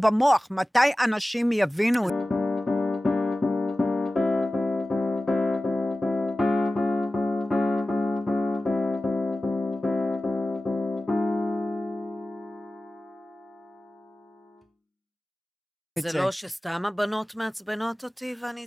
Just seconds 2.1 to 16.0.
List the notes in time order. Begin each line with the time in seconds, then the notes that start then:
2.30 G3 A#3 D4
2.67 G3 A#3 D4
3.05 G3 A#3 D4
3.42 G3 A#3 D4
3.79 G3 A#3 D4
4.16 G3 C4 E4
4.53 G3 C4 E4
4.90 G3 C4 E4
5.27 G3 C4 E4
5.64 G3 C4 E4
6.02 G3 C4 E4
6.39 G#3 C#4 F4
6.75 G#3 C#4 F4
7.14 G#3 C#4 F4
7.50 G#3 C#4 F4
7.88 G#3 C#4 F4
8.26 G#3 C#4 F4
8.65 G3 C4 E4
9.04 G3 C4 E4
9.43 G3 C4 E4
9.83 G3 C4 E4
10.23 G3 C4 E4
10.65 G3 C4 E4
11.08 G#3 D#4 F4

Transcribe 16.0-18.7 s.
את זה? זה לא שסתם הבנות מעצבנות אותי ואני